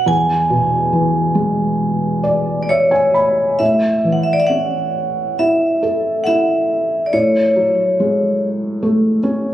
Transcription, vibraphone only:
0.08 G#5
2.63 D5
2.69 C#5
3.59 E5
4.12 F#5
4.23 E5
4.33 D5
4.40 E5
4.47 F#5
5.39 E5
6.24 E5 F#5
7.06 D5
7.13 C#5

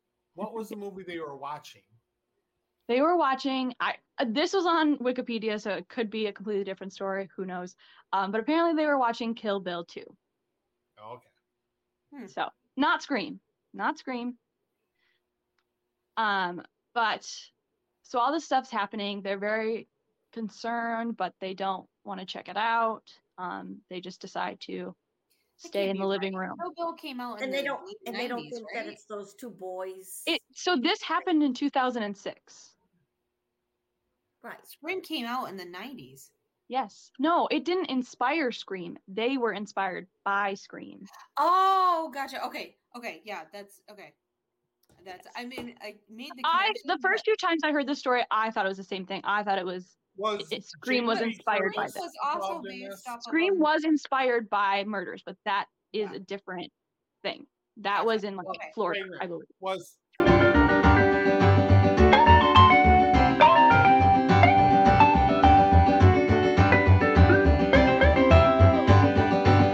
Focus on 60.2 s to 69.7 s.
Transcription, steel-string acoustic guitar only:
60.26 G2 D3 G3 B3 D4 G4
60.40 G3 B3 D4 G4
60.54 G3 B3 D4 G4
60.69 G3 B3 D4 G4
60.83 G2 D3 G3 B3 D4 G4
60.98 G3 B3 D4 G4
61.11 G3 B3 D4 G4
61.25 G3 B3 D4 G4
61.40 G2 D3 G3 B3 D4 G4
61.55 G3 B3 D4 G4
61.68 G3 B3 D4 G4
61.82 G3 B3 D4 G4
61.97 D3 A3 D4 F#4 A4
62.12 D4 F#4 A4
62.25 A3 D4 F#4 A4
62.40 D4 F#4 A4
62.54 D3 A3 D4 F#4 A4
62.70 D4 F#4 A4
62.84 A3 D4 F#4 A4
62.99 D4 F#4 A4
63.14 C3 G3 C4 E4 G4
63.28 C4 E4 G4
63.41 G3 C4 E4 G4
63.56 C4 E4 G4
63.71 C3 G3 C4 E4 G4
63.85 C4 E4 G4
64.00 G3 C4 E4 G4
64.14 C4 E4 G4
64.29 G2 D3 G3 B3 D4 G4
64.42 G3 B3 D4 G4
64.57 G3 B3 D4 G4
64.70 G3 B3 D4 G4
64.85 G2 D3 G3 B3 D4 G4
64.99 G3 B3 D4 G4
65.14 G3 B3 D4 G4
65.28 G3 B3 D4 G4
65.43 G2 D3 G3 B3 D4 G4
65.57 G3 B3 D4 G4
65.71 G3 B3 D4 G4
65.86 G3 B3 D4 G4
66.00 D3 A3 D4 F#4 A4
66.14 D4 F#4 A4
66.28 A3 D4 F#4 A4
66.43 D4 F#4 A4
66.57 G2 D3 G3 B3 D4 G4
66.71 G3 B3 D4 G4
66.86 G3 B3 D4 G4
67.00 G3 B3 D4 G4
67.15 G2 D3 G3 B3 D4 G4
67.30 G3 B3 D4 G4
67.44 G3 B3 D4 G4
67.59 G3 B3 D4 G4
67.74 C3 G3 C4 E4 G4
67.87 C4 E4 G4
68.01 G3 C4 E4 G4
68.16 C4 E4 G4
68.30 C3 G3 C4 E4 G4
68.44 C4 E4 G4
68.59 G3 C4 E4 G4
68.73 C4 E4 G4
68.87 G2 D3 G3 B3 D4 G4
69.02 G3 B3 D4 G4
69.15 G3 B3 D4 G4
69.31 G3 B3 D4 G4
69.45 G2 D3 G3 B3 D4 G4
69.59 G3 B3 D4 G4

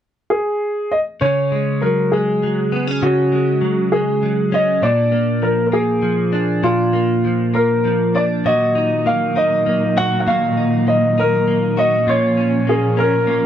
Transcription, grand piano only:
0.30 G#4
0.91 D#5
1.21 C#5
1.81 A#4
2.12 G#4
3.03 F#4
3.92 G#4
4.54 D#5
4.83 D5
5.43 A#4
5.67 A#4
5.73 G#4
6.64 F4
7.55 A#4
8.16 D5
8.46 D#5
9.07 F5
9.37 D#5
9.98 F#5
10.20 F#5
10.27 F5
10.88 D#5
11.19 A#4
11.79 D#5
12.09 C#5
12.69 G#4
12.99 A#4

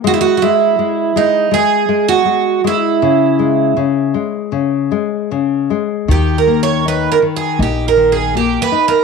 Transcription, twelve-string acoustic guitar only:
0.07 F#4
0.14 E4
0.21 F#4
0.37 F#4
0.42 E4
1.17 D#4
1.54 G#4
2.08 F#4
2.67 E4
6.11 G4
6.38 A#4
6.63 C#5
6.88 B4
7.12 A#4
7.36 G#4
7.62 G4
7.88 A#4
8.12 G#4
8.37 G4
8.62 B4
8.88 A#4

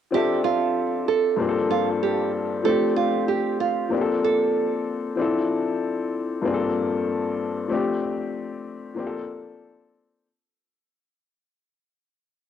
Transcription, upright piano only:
0.10 F3 C4 D4
0.15 A4 E5
1.37 G2 F3 A#3 C4
1.41 D4 G#4
1.49 A4
2.63 F3 A3 C4
2.67 D4 G4
3.89 F3 A#3 C4
3.93 D4 G4
4.01 A4
5.15 F3 C4 D4
5.20 E4 A4
6.42 G2 F3 A#3 C4
6.46 D4 G#4
6.54 A4
7.68 F3 A3 C4
7.72 D4 G4
8.94 F3 A#3 C4
8.99 D4 G4
9.07 A4

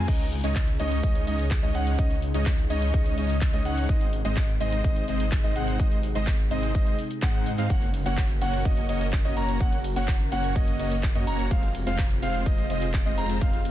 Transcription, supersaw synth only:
0.08 G#3 C#4 D#4 C#5 D#5
0.44 G#3 C#4 D#4 C#5 D#5
0.80 G#3 C#4 D#4 C#5 D#5
1.03 G#3 C#4 D#4 C#5 D#5
1.27 G#3 C#4 D#4 C#5 D#5
1.63 G#3 C#4 D#4 C#5 D#5
1.75 G#3 C#4 D#4 C#5 F#5
1.99 G#3 C#4 D#4 D#5
2.34 G#3 C#4 D#4 C#5 D#5
2.70 G#3 C#4 D#4 C#5 D#5
2.94 G#3 C#4 D#4 C#5 D#5
3.18 G#3 C#4 D#4 C#5 D#5
3.53 G#3 C#4 D#4 C#5 D#5
3.65 G#3 C#4 D#4 C#5 F#5
3.89 G#3 C4 D#4 D#5
4.25 G#3 C4 D#4 C5 D#5
4.61 G#3 C4 D#4 C5 D#5
4.84 D#4 D#5
5.08 G#3 C4 D#4 C5 D#5
5.44 G#3 C4 D#4 C5 D#5
5.56 G#3 C4 D#4 C5 F#5
5.80 G#3 C4 D#4 D#5
6.15 G#3 C4 D#4 C5 D#5
6.51 G#3 C4 D#4 C5 D#5
6.75 G#3 C4 D#4 D#5
7.22 G#3 C4 D#4 C5 F#5
7.58 G#3 C4 D#4 C5 F5
7.70 A#3 C#4 F#4 C#5 F#5
8.06 A#3 C#4 F#4 C#5 F#5
8.41 A#3 C#4 F#4 C#5 F#5
8.65 A#3 C#4 F#4 C#5 D#5
8.89 A#3 C#4 F#4 C#5 D#5
9.25 A#3 C#4 F#4 C#5 D#5
9.37 A#3 C#4 F#4 C#5 A#5
9.60 A#3 C#4 F#4 F#5
9.96 A#3 C#4 F#4 C#5 F#5
10.32 A#3 C#4 F#4 C#5 F#5
10.56 A#3 C#4 F#4 C#5 D#5
10.80 A#3 C#4 F#4 C#5 D#5
11.15 A#3 C#4 F#4 C#5 D#5
11.27 A#3 C#4 F#4 C#5 A#5
11.51 G#3 C4
11.87 G#3 C4 F4 C5 F5
12.22 G#3 C4 F4 C5 F5
12.46 G#3 C4 F4 D#5
12.70 G#3 C4 F4 C5 D#5
13.06 G#3 C4 F4 C5 D#5
13.18 G#3 C4 F4 C5 A#5
13.41 G#3 C4 F4 C5 F5

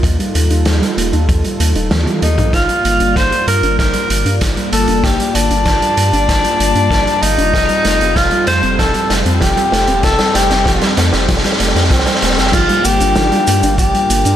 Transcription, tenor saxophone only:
2.23 D#4
2.54 F4
3.16 C5
3.48 A#4
3.79 A#4
4.73 A4
5.04 G4
5.35 D4
7.22 D#4
8.16 F4
8.47 C5
8.79 A4
9.41 G4
10.04 A4
10.35 G4
11.91 C4
12.54 F4
12.85 G4
13.79 G4

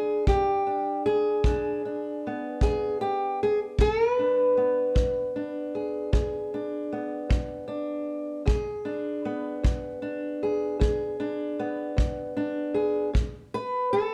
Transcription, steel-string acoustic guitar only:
Already playing: D4 G#4
0.27 E2 G4
0.67 D4
1.06 G#4
1.45 E2 D4
1.85 D4
2.27 B3
2.63 E2 G#4
3.01 G4
3.43 G#4
3.80 E2 A4
4.00 A#4
4.13 B4
4.19 D4
4.57 B3
4.95 E2
5.36 D4
5.75 G#4
6.13 E2 G#4
6.54 D4
6.93 B3
7.29 E2
7.68 D4
8.46 E2 G#4
8.85 D4
9.25 B3
9.63 E2
10.02 D4
10.43 G#4
10.79 E2 G#4
11.20 D4
11.59 B3
11.97 E2
12.37 D4
12.74 G#4
13.13 A2
13.54 B4
13.93 A4

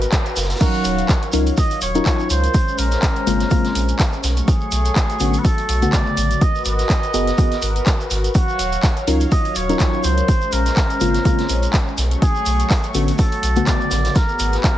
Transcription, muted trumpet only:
0.61 F#4
1.58 D#5
1.82 C#5
2.30 C5
2.79 A#4
4.48 G#4
5.38 B4
5.44 A4
5.93 D5
6.41 D#5
6.66 D#5
8.35 F#4
9.32 D#5
9.56 C#5
10.04 C5
10.53 A#4
12.22 G#4
13.19 A4
13.67 D5
14.16 A#4
14.58 B4
14.64 A#4

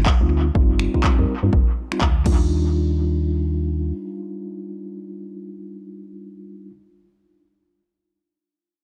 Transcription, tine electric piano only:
0.21 G3 C4 D#4 F4
0.55 G3 C4 D#4 F4
0.94 G3 C4 D#4 F4
1.18 G3 C4 D#4 A#4
1.43 G3 C4 D#4 F4
1.91 G3 C4 D#4 F4
2.25 G3 D4 D#4 F4

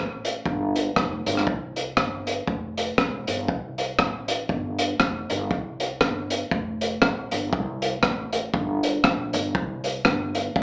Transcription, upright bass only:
Already playing: A1
0.46 G1
0.97 F1
1.26 G1
1.47 C2
1.98 G1
2.48 F1
2.98 E1
3.28 G1
3.49 C2
3.99 A1
4.49 G1
5.00 F1
5.30 G1
5.51 C2
6.01 G1
6.52 F1
7.03 A1
7.32 G1
7.53 C2
8.04 A1
8.54 G1
9.05 A#1
9.34 G1
9.55 C2
10.06 G1
10.56 F1

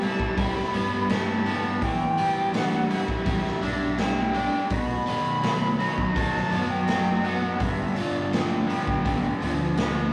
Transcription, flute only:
0.01 A5
0.39 B5
1.11 A5
1.82 G5
2.56 F#5
3.27 E5
3.98 G5
4.71 B5
6.16 A5
6.70 G5
7.24 F#5
7.62 E5
7.97 D5
8.33 G5

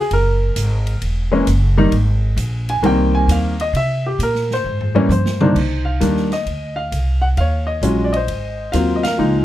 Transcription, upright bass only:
0.11 F#1
0.56 G#1
1.02 E1
1.47 F#1
1.92 G#1
2.37 A#1
2.82 C2
3.28 D#2
3.73 C3
4.19 A#2
4.64 G#2
5.09 G2
5.56 C2
6.01 D#2
6.46 D2
6.92 C2
7.37 D#2
7.82 A#1
8.27 G#1
8.73 D#2
9.19 C#2

